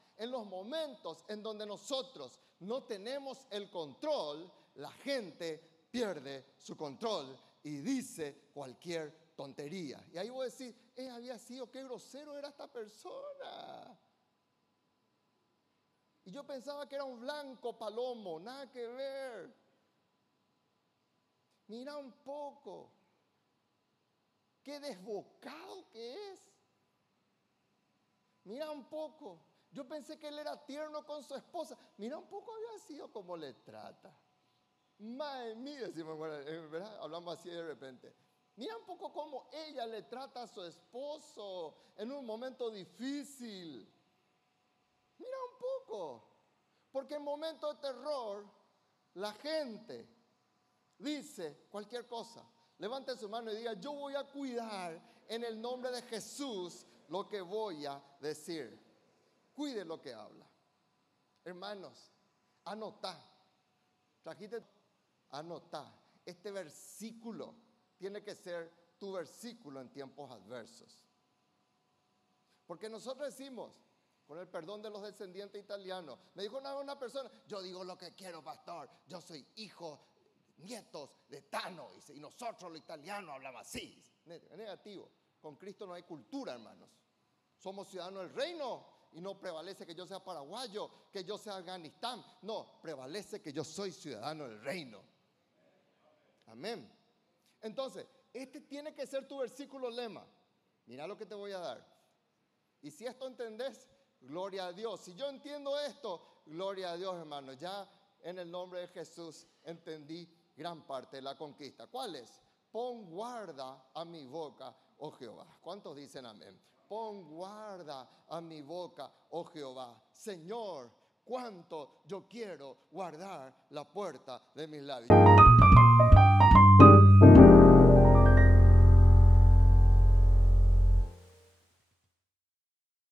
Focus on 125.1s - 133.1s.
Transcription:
125.10 125.43 G2 medium
125.10 125.32 F3 medium
125.10 125.32 A#3 medium
125.10 125.32 D#4 medium
125.10 125.33 G#4 medium
125.10 125.22 G5 medium
125.26 125.36 A#5 medium
125.38 125.61 D#6 medium
125.46 125.58 A#2 medium
125.59 125.71 F#2 medium
125.59 125.73 D6 medium
125.72 126.09 A#2 medium
125.77 126.00 C6 medium
125.99 126.12 D#5 medium
126.12 126.49 G2 medium
126.16 126.40 G5 medium
126.40 126.53 A#5 medium
126.51 127.32 G2 medium
126.55 126.80 C6 medium
126.79 126.92 D#3 medium
126.79 126.92 G#3 soft
126.79 126.93 D4 medium
126.79 126.93 G4 medium
126.79 126.88 D#6 medium
127.21 127.34 C3 medium
127.21 127.77 F3 medium
127.21 127.77 A#3 medium
127.21 127.77 D#4 medium
127.35 130.97 F1 medium
127.35 131.00 F2 medium
127.35 131.01 C3 medium
127.35 131.02 G#3 medium
127.35 131.03 D4 medium
127.35 131.03 G4 medium
127.80 131.42 A#4 soft
127.87 131.49 D5 soft
127.96 131.57 G5 soft
128.05 131.66 A#5 soft
128.15 131.76 D6 soft
128.26 131.87 G6 soft
128.37 131.99 A#6 soft

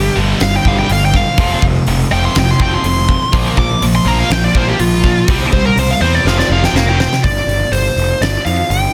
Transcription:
0.00 0.14 G2 medium
0.00 0.14 D3 medium
0.00 0.15 G4 medium
0.15 0.33 G1 loud
0.15 0.39 G2 medium
0.15 0.39 D3 medium
0.15 0.40 G3 loud
0.40 0.57 G1 medium
0.40 0.63 G2 medium
0.40 0.63 D3 medium
0.40 0.54 F5 medium
0.40 snare loud
0.40 open hi-hat medium
0.56 0.68 G5 loud
0.65 0.81 G1 medium
0.65 0.88 G2 loud
0.65 0.89 D3 loud
0.65 0.89 G3 loud
0.65 0.79 F5 medium
0.65 kick medium
0.79 0.90 G5 medium
0.89 1.21 G1 medium
0.89 1.12 G2 medium
0.89 1.12 D3 medium
0.89 1.03 F5 medium
0.89 open hi-hat medium
1.05 1.16 G5 loud
1.14 1.36 G2 medium
1.14 1.36 D3 medium
1.14 1.63 F5 medium
1.14 kick medium
1.14 snare soft
1.38 1.54 F1 medium
1.38 1.61 F2 medium
1.38 1.61 C3 medium
1.38 1.62 F3 loud
1.38 kick loud
1.38 open hi-hat medium
1.62 1.78 F1 medium
1.62 1.85 F2 medium
1.62 1.85 C3 medium
1.62 kick medium
1.87 2.03 F1 loud
1.87 2.09 F2 medium
1.87 2.10 C3 medium
1.87 open hi-hat medium
2.11 2.27 F1 medium
2.11 2.34 F2 medium
2.11 2.35 C3 medium
2.11 2.35 F3 medium
2.11 2.24 G5 loud
2.25 2.36 C6 loud
2.35 2.52 F1 loud
2.35 2.57 F2 medium
2.35 2.58 C3 medium
2.35 snare loud
2.35 open hi-hat medium
2.39 2.49 G5 medium
2.51 2.61 C6 medium
2.60 2.76 F1 medium
2.60 2.83 F2 loud
2.60 2.84 C3 loud
2.60 2.84 F3 loud
2.60 2.73 G5 loud
2.60 kick medium
2.74 2.85 C6 medium
2.83 3.16 F1 medium
2.83 3.07 F2 medium
2.83 3.07 C3 medium
2.83 3.33 C6 loud
2.83 open hi-hat medium
3.09 3.31 F2 medium
3.09 3.31 C3 medium
3.09 kick medium
3.32 3.49 A#1 medium
3.32 3.56 A#2 loud
3.32 3.56 F3 loud
3.32 3.57 A#3 loud
3.32 kick loud
3.32 open hi-hat medium
3.57 3.73 A#1 medium
3.57 3.79 A#2 medium
3.57 3.80 F3 medium
3.57 3.82 D6 loud
3.57 kick medium
3.81 3.98 A#1 loud
3.81 4.04 A#2 medium
3.81 4.04 F3 medium
3.81 open hi-hat medium
3.96 4.08 C6 medium
4.05 4.21 A#1 loud
4.05 4.29 A#2 medium
4.05 4.30 F3 loud
4.05 4.30 A#3 loud
4.05 4.19 A#5 medium
4.19 4.32 F5 loud
4.30 4.46 A#1 loud
4.30 4.53 A#2 medium
4.30 4.53 F3 medium
4.30 4.43 G5 medium
4.30 snare loud
4.30 open hi-hat medium
4.44 4.56 D5 medium
4.54 4.71 A#1 medium
4.54 4.78 A#2 medium
4.54 4.79 F3 loud
4.54 4.79 A#3 loud
4.54 4.68 C5 medium
4.54 kick medium
4.68 4.80 G4 loud
4.79 5.11 A#1 medium
4.79 5.02 A#2 medium
4.79 5.02 F3 medium
4.79 5.27 F4 loud
4.79 open hi-hat medium
5.04 5.27 A#2 medium
5.04 5.27 F3 medium
5.04 kick medium
5.04 snare soft
5.28 5.44 C2 loud
5.28 5.52 C3 medium
5.28 5.52 G3 medium
5.28 5.52 C4 loud
5.28 kick loud
5.28 open hi-hat medium
5.53 5.69 C2 medium
5.53 5.76 C3 medium
5.53 5.76 G3 medium
5.53 5.65 C5 loud
5.53 kick medium
5.66 5.79 A#4 medium
5.77 5.93 C2 medium
5.77 6.00 C3 medium
5.77 6.00 G3 loud
5.77 5.90 C5 medium
5.77 open hi-hat medium
5.91 6.01 F5 loud
6.01 6.17 E2 loud
6.01 6.25 C3 medium
6.01 6.25 G3 medium
6.01 6.26 C4 medium
6.01 6.15 C5 medium
6.15 6.27 D5 medium
6.25 6.41 F1 loud
6.25 6.49 F2 medium
6.25 6.49 C3 medium
6.25 6.50 F3 loud
6.25 6.38 F5 medium
6.25 snare medium
6.39 6.52 D5 loud
6.39 snare medium
6.49 6.66 F1 medium
6.49 6.74 F2 loud
6.49 6.74 C3 loud
6.49 6.74 F3 loud
6.49 6.63 F5 medium
6.64 6.76 G5 loud
6.64 snare medium
6.73 7.06 F1 medium
6.73 6.97 F2 medium
6.73 6.97 C3 loud
6.73 6.98 A#4 medium
6.73 6.88 F5 loud
6.73 snare loud
6.89 7.00 G5 loud
7.00 7.22 F2 medium
7.00 7.22 C3 medium
7.00 7.07 C5 medium
7.00 7.24 G5 loud
7.00 snare medium
7.13 snare medium
7.23 7.40 G1 medium
7.23 7.74 D5 medium
7.23 kick loud
7.23 open hi-hat medium
7.47 7.63 G1 medium
7.47 open hi-hat medium
7.72 7.88 G1 medium
7.72 8.23 C5 medium
7.72 open hi-hat medium
7.96 8.12 F1 medium
7.96 open hi-hat soft
8.21 8.37 G1 medium
8.21 8.45 D5 medium
8.21 snare loud
8.21 open hi-hat medium
8.46 8.61 F2 medium
8.46 8.69 F5 medium
8.46 open hi-hat medium
8.70 8.86 G1 medium
8.70 8.93 G5 medium
8.70 open hi-hat medium

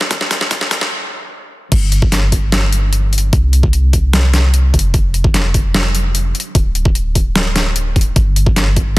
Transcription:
0.01 snare medium
0.11 kick loud
0.11 snare loud
0.11 closed hi-hat medium
0.21 snare medium
0.31 snare loud
0.31 closed hi-hat medium
0.41 snare medium
0.51 kick loud
0.51 snare loud
0.51 closed hi-hat medium
0.61 snare medium
0.71 snare loud
0.71 closed hi-hat medium
0.81 snare medium
1.72 3.31 G1 medium
1.72 kick loud
1.72 closed hi-hat medium
1.72 crash loud
1.92 closed hi-hat medium
2.02 kick loud
2.12 snare medium
2.12 closed hi-hat medium
2.32 kick medium
2.32 closed hi-hat medium
2.52 snare loud
2.52 closed hi-hat medium
2.73 closed hi-hat medium
2.93 closed hi-hat medium
3.13 closed hi-hat soft
3.18 closed hi-hat medium
3.33 4.72 C2 medium
3.33 kick loud
3.33 closed hi-hat medium
3.53 closed hi-hat medium
3.63 kick loud
3.73 closed hi-hat medium
3.93 kick medium
3.93 closed hi-hat medium
4.13 snare loud
4.13 closed hi-hat medium
4.34 snare medium
4.34 closed hi-hat medium
4.54 closed hi-hat medium
4.74 6.33 F1 medium
4.74 kick medium
4.74 closed hi-hat soft
4.79 closed hi-hat medium
4.94 kick loud
4.94 closed hi-hat medium
5.14 closed hi-hat medium
5.24 kick loud
5.34 snare medium
5.34 closed hi-hat medium
5.54 kick medium
5.54 closed hi-hat medium
5.74 snare loud
5.74 closed hi-hat medium
5.95 closed hi-hat medium
6.15 closed hi-hat medium
6.35 closed hi-hat soft
6.40 closed hi-hat medium
6.55 8.14 D1 medium
6.55 kick loud
6.55 closed hi-hat medium
6.75 closed hi-hat medium
6.85 kick loud
6.95 closed hi-hat medium
7.15 kick medium
7.15 closed hi-hat medium
7.36 snare loud
7.36 closed hi-hat medium
7.56 snare medium
7.56 closed hi-hat medium
7.76 closed hi-hat medium
7.96 kick medium
7.96 closed hi-hat soft
8.01 closed hi-hat medium
8.16 8.98 G1 medium
8.16 kick loud
8.16 closed hi-hat medium
8.36 closed hi-hat medium
8.46 kick loud
8.56 snare medium
8.56 closed hi-hat medium
8.77 kick medium
8.77 closed hi-hat medium

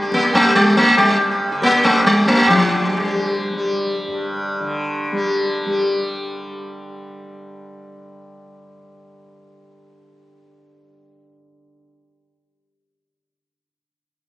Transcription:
0.00 0.98 G2 medium
0.00 1.51 D3 medium
0.00 0.46 G3 medium
0.00 0.22 G4 soft
0.12 0.35 A#3 loud
0.12 tabla ke medium
0.23 0.43 G4 soft
0.33 0.55 A3 loud
0.33 tabla tin medium
0.33 tabla ge medium
0.45 2.05 G3 medium
0.45 0.65 G4 soft
0.55 0.77 G3 medium
0.55 tabla na medium
0.66 0.86 G4 soft
0.76 0.97 A3 loud
0.76 tabla ke medium
0.87 1.07 G4 soft
0.97 4.07 G2 medium
0.97 1.18 G3 medium
0.97 tabla na loud
0.97 tabla ge loud
1.10 1.19 G4 soft
1.21 1.30 G4 soft
1.31 1.51 G4 soft
1.52 2.48 D3 medium
1.52 1.72 G4 soft
1.62 1.85 A#3 loud
1.62 tabla ke medium
1.73 1.93 G4 soft
1.83 2.06 A3 medium
1.83 tabla tin medium
1.83 tabla ge medium
1.94 2.14 G4 soft
2.05 3.01 G3 medium
2.05 2.27 G3 medium
2.05 tabla na medium
2.16 2.36 G4 soft
2.26 2.49 A3 loud
2.26 tabla ke medium
2.37 2.57 G4 soft
2.47 4.60 D3 medium
2.47 2.78 E3 medium
2.47 tabla na loud
2.47 tabla ge loud
2.78 2.90 F3 medium
2.90 3.03 F#3 medium
3.01 3.53 G3 medium
3.01 4.16 G3 medium
3.53 5.12 G3 medium
4.07 11.22 G2 medium
4.60 11.75 D3 medium
5.12 5.66 G3 medium
5.66 12.20 G3 medium

